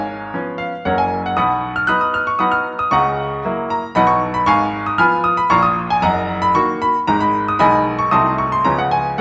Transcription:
Already playing: G#1 G#2 C#5 F5 G#5
0.34 F3 B3 C#4
0.58 F5
0.85 F#1 F#2 F#3 A#3 C#4 A#4 C#5 F#5
0.98 G#5
1.26 F#5
1.37 B1 B2 F#5 B5 D#6
1.76 F6
1.87 F#3 B3 D#4 B5 D#6 F#6
2.01 D#6
2.14 F6
2.27 C#6
2.39 F#3 B3 D#4 F#5 B5 D#6
2.52 F6
2.79 D#6
2.91 C#2 C#3 F#5 A#5 C#6
3.44 F#3 A#3 E4
3.70 A#5
3.95 B1 B2 F#3 B3 D#4 D#5 F#5 B5
4.07 C#6
4.34 B5
4.46 G#1 G#2 F5 G#5 C#6
4.86 D#6
4.98 F3 B3 F4 G#5 B5 F6
5.24 D#6
5.37 B5
5.50 A#1 A#2 F3 A#3 F4 F5 A#5 C#6
5.63 D#6
5.90 G#5
6.02 F#1 F#2 D#5 F#5 A#5
6.42 B5
6.55 D#3 A#3 F#4 C#6
6.82 B5
7.07 G#1 G#2 D#3 G#3 D#4 A#5
7.20 B5
7.48 D#6
7.59 B1 B2 D#3 G#3 D#4 D#5 G#5 B5
7.99 C#6
8.11 C2 C3 F#3 A3 D#4 A5 C6 D#6
8.38 C#6
8.52 C6
8.64 C#2 C#3 F3 B3 C#4 A#5
8.78 F#5
8.91 G#5

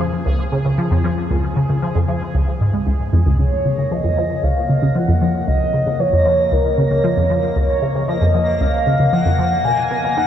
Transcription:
Already playing: G#4 G#5
0.26 C#2
0.52 C#3
0.65 C#3
0.78 F3
0.91 F2
1.04 F3
1.30 C#2
1.56 C#3
1.69 C#3
1.82 F3
1.95 F2
2.08 F3
2.34 C#2
2.61 G#2
2.73 G#3
2.87 C#2
3.13 F2
3.26 C#2
3.39 C#2 A#3 C#5 A#6
3.65 C#3
3.78 C#3
3.91 F3 D#5
4.04 F2
4.17 F3
4.43 C#2 F5
4.69 C#3
4.82 C#3
4.95 F3 F#5
5.08 F2
5.22 F3
5.47 C#2 D#5
5.74 C#3
5.87 C#3
6.00 F3 C#5
6.13 F2
6.26 F3
6.52 C#2 A#4
6.78 C#3
6.91 C#3
7.04 F3
7.17 F2
7.30 F3
7.56 C#2 C#5
7.82 C#3
7.95 C#3
8.08 F3 D#5
8.21 F2
8.34 F3
8.60 C#2 F5
8.86 C#3
8.99 C#3
9.13 F3 F#5
9.25 F2
9.39 F3
9.65 B2 G#5
9.91 B3
10.04 B3
10.17 D#4 F#5

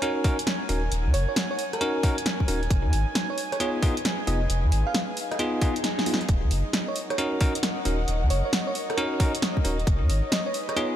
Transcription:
Already playing: D#4 A#4 G#5
0.02 C#4 D#4 F#4 A#4 C#5, closed hi-hat
0.24 C#4 D#4 F#4 A#4, kick, open hi-hat
0.35 C#5
0.39 closed hi-hat
0.47 snare, closed hi-hat
0.69 D#1 C#4 D#4 F#4 A#4 F#5, open hi-hat
0.91 D#1, closed hi-hat
1.06 D#2
1.14 F#1 C#5, open hi-hat
1.29 C#5
1.36 snare, closed hi-hat
1.51 C#5
1.59 open hi-hat
1.73 A#4, cross-stick, closed hi-hat
1.81 C#4 D#4 F#4 A#4, closed hi-hat
2.03 C#4 D#4 F#4 A#4, kick, open hi-hat
2.18 closed hi-hat
2.26 snare, closed hi-hat
2.40 kick
2.48 D#1 C#4 D#4 F#4 A#4, open hi-hat
2.63 closed hi-hat
2.70 F1, kick, closed hi-hat
2.85 F2
2.93 G#1, open hi-hat
3.02 B4
3.15 snare, closed hi-hat
3.26 G#4 C#5
3.38 open hi-hat
3.52 C#5, cross-stick, closed hi-hat
3.60 B3 D#4 F4 G#4, closed hi-hat
3.82 B3 D#4 F4 G#4, kick, open hi-hat
3.97 closed hi-hat
4.05 snare, closed hi-hat
4.27 F1 B3 D#4 F4 G#4 D#5, open hi-hat
4.33 F5
4.50 F1, closed hi-hat
4.64 F2
4.72 G#1, open hi-hat
4.87 F5, cross-stick
4.94 snare, closed hi-hat
5.17 open hi-hat
5.31 D#5, cross-stick, closed hi-hat
5.39 B3 D#4 F4 G#4 D#5, closed hi-hat, swell
5.62 B3 D#4 F4 G#4, kick, open hi-hat
5.76 closed hi-hat
5.84 snare, closed hi-hat
5.99 snare
6.06 B3 D#4 F4 G#4, open hi-hat
6.14 snare
6.21 closed hi-hat
6.29 D#1 D#5, kick, closed hi-hat
6.44 D#2
6.51 F#1, open hi-hat
6.73 snare, closed hi-hat
6.78 A#4
6.88 C#5
6.93 C#5 F#5, open hi-hat
7.10 C#5, cross-stick, closed hi-hat
7.18 C#4 D#4 F#4 A#4 C#5, closed hi-hat
7.41 C#4 D#4 F#4 A#4, kick, open hi-hat
7.55 closed hi-hat
7.63 snare, closed hi-hat
7.85 D#1 C#4 D#4 F#4 A#4, open hi-hat
8.08 D#1, closed hi-hat
8.23 D#2
8.30 F#1 C#5, open hi-hat
8.45 C#5
8.53 snare, closed hi-hat
8.67 C#5
8.75 open hi-hat
8.90 A#4, cross-stick, closed hi-hat
8.97 C#4 D#4 F#4 A#4, closed hi-hat
9.20 C#4 D#4 F#4 A#4, kick, open hi-hat
9.35 closed hi-hat
9.42 snare, closed hi-hat
9.57 kick
9.65 D#1 C#4 D#4 F#4 A#4, open hi-hat
9.80 closed hi-hat
9.87 F1, kick, closed hi-hat
10.02 F2
10.09 G#1, open hi-hat
10.17 G#4
10.32 snare, closed hi-hat
10.46 B4 C#5
10.54 open hi-hat
10.69 C#5, cross-stick, closed hi-hat
10.76 B3 D#4 F4 G#4 C#5, closed hi-hat

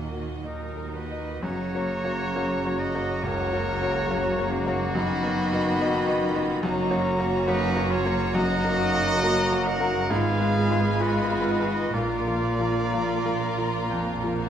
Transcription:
Already playing: D#2 A#2 D#3 A#3 F#4 A#4 D#5
0.12 F#4
0.44 D#2 D#3 F#3 D#4 A#4 D#5
0.77 A#4
0.93 A#3 D#4 F#4 B4 D#5
1.11 D#5
1.42 F#1 F#2 C#3 A#3 C#4 F#4 C#5 A#5
1.75 A#3 F#4 C#5
2.04 A#3 F#4 C#5
2.36 A#3 F#4 C#5
2.65 A#3 F#4 C#5
2.78 F#4 D#5
2.94 A#3 F#4 C#5
3.23 C#2 C#3 A#3 C#4 F#4 A#4 C#5 A#5
3.53 A#3 F#4 C#5
3.81 A#3 F#4 C#5
4.09 A#3 F#4 C#5
4.38 A#3 F#4 C#5
4.51 A#3 D#4 F#4
4.67 A#3 F#4 C#5
4.95 F#2 D#3 B3 C#4 D#4 F#4 D#5 B5
5.23 B3 F#4 D#5
5.40 B3
5.53 B3 F#4 D#5
5.81 B3 D#4 F#4 D#5
6.08 B3 F#4 D#5
6.24 F4
6.35 B3 F#4 D#5
6.63 F#1 F#2 F#3 A#3 D#4 F#4 C#5 A#5
6.90 A#3 F#4 C#5
7.05 C#4
7.18 A#3 F#4 C#5
7.47 A#3 D#4 F#4 B4 C#5
7.76 A#3 F#4 C#5
7.90 F4 C#5
8.06 A#3 F#4 C#5
8.34 F#2 F#3 A#3 D#4 F#4 A#4 D#5 A#5
8.64 A#3 F#4 A#4
8.94 A#3 F#4 A#4
9.23 A#3 F#4 A#4
9.51 A#3 F#4 A#4
9.67 D#4 A#4 F#5
9.80 A#3 F#4 A#4
10.10 G#1 G#2 G#3 F4 G#4 B4 F5 G#5 B5
10.14 B3
10.39 G#3 F4 B4
10.57 G#4
10.70 G#3 F4 B4
11.00 G#3 F4 F#4 B4 D#5
11.10 F5
11.19 D#5
11.27 G#3 F5
11.32 F4 B4 D#5
11.43 F5
11.51 D#5
11.60 G#3 F4 B4 F5
11.68 D#5
11.92 A#1 A#2 A#3 F4 A#4 D5 F5 A#5
12.26 F3 F4 A#4
12.59 F3 F4 A#4
12.91 F3 F4 A#4
13.25 F3 F4 A#4
13.58 F3 F4 A#4
13.90 F2
14.24 F3 F4 A#4
14.40 F#4

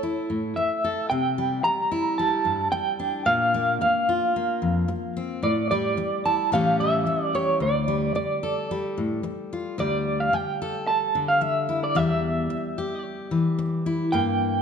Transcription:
Already playing: A4
0.03 E4
0.30 A2
0.56 E5, muted steel-string acoustic guitar stroke
0.84 A4
1.10 C3 G5
1.38 G3
1.64 A#5, muted steel-string acoustic guitar stroke
1.92 E4
2.18 G3 A5
2.45 G2
2.72 G5, muted steel-string acoustic guitar stroke
2.99 D4
3.26 A#2 F5
3.54 A#3
3.81 F5, muted steel-string acoustic guitar stroke
4.09 F4
4.36 A#3
4.62 F2
4.88 muted steel-string acoustic guitar stroke
5.17 C4
5.43 A2 D5
5.71 G3 D5
5.97 muted steel-string acoustic guitar stroke
6.25 E4 A5
6.52 A2 E3 G3 C#4 G4 F5
6.80 G3 E5
7.06 muted steel-string acoustic guitar stroke
7.24 D5
7.35 G4 C#5
7.60 D2 D5
7.88 G3
8.15 D5, muted steel-string acoustic guitar stroke
8.43 A4
8.71 G3
8.98 A2
9.23 muted steel-string acoustic guitar stroke
9.53 F4
9.78 D2 G3 D5
10.20 F5
10.33 G5, muted steel-string acoustic guitar stroke
10.62 A4
10.87 A5
11.15 D3
11.28 F5
11.41 E5, muted steel-string acoustic guitar stroke
11.69 E4
11.84 D5
11.95 E2 G3 E5
12.50 muted steel-string acoustic guitar stroke
12.78 G4
13.31 E3
13.59 muted steel-string acoustic guitar stroke
13.86 E4
14.12 G2 A#3 G5

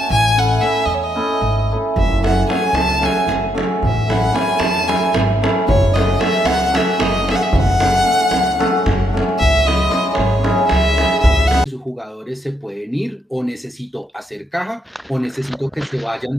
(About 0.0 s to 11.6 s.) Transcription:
Already playing: A5
0.10 A1 G#5
0.36 A3 C#4 E4 A4 F#5
0.61 A3 C#4 E4 A4 E5
0.86 E2 D#5
0.94 C#5
1.03 D#5
1.15 A3 C#4 E4 A4
1.41 G#1
1.72 A3 C#4 E4 A4
1.96 F#1 E5, davul low
2.22 A3 C#4 F#4 A4 F#5, davul high
2.48 A3 C#4 F#4 A4 G#5, davul high
2.63 davul high
2.73 C#2 A5, davul high
2.89 davul high
3.01 A3 C#4 F#4 A4 G#5, davul high
3.27 F#1, davul high
3.54 A3 C#4 F#4 A4, davul high
3.82 A1 E5, davul low
4.08 A3 C#4 E4 A4 F#5, davul high
4.33 A3 C#4 E4 A4 G#5, davul high
4.48 davul high
4.59 E2 A5, davul high
4.75 davul high
4.88 A3 C#4 E4 A4 G#5, davul high
5.14 G#1, davul high
5.42 A3 C#4 E4 A4, davul high
5.68 F#1 C#5, davul low
5.94 A3 C#4 F#4 A4 D#5, davul high
6.19 A3 C#4 F#4 A4 E5, davul high
6.33 davul high
6.45 C#2 F#5, davul high
6.61 davul high
6.72 A3 C#4 F#4 A4 E5, davul high
6.99 F#1 D#5, davul high
7.27 A3 C#4 F#4 A4 E5, davul high
7.35 F#5
7.42 E5
7.53 F#1 F#5, davul low
7.67 davul high
7.80 A3 C#4 F#4 A4, davul high
7.94 davul high
8.05 A3 C#4 F#4 A4
8.18 davul high
8.31 C#2, davul high
8.47 davul high
8.59 A3 C#4 F#4 A4, davul high
8.86 F#1, davul high, davul low
9.02 davul high
9.13 A3 C#4 F#4 A4
9.17 davul high
9.29 davul high
9.39 C#2 E5, davul low
9.55 davul high
9.66 G#3 C#4 E4 G#4 D#5, davul high
9.79 davul high
9.90 G#3 C#4 E4 G#4, davul high
10.04 davul high
10.10 C#5 D#5
10.15 G#1, davul high
10.31 davul high
10.43 G#3 C#4 E4 G#4, davul high
10.58 davul high
10.67 C#2 E5, davul high
10.98 G#3 C#4 E4 G#4, davul high
11.11 davul high
11.21 C#2 E5, davul low
11.37 davul high
11.48 F#5, davul high
11.52 G#3 C#4 E4 G#4

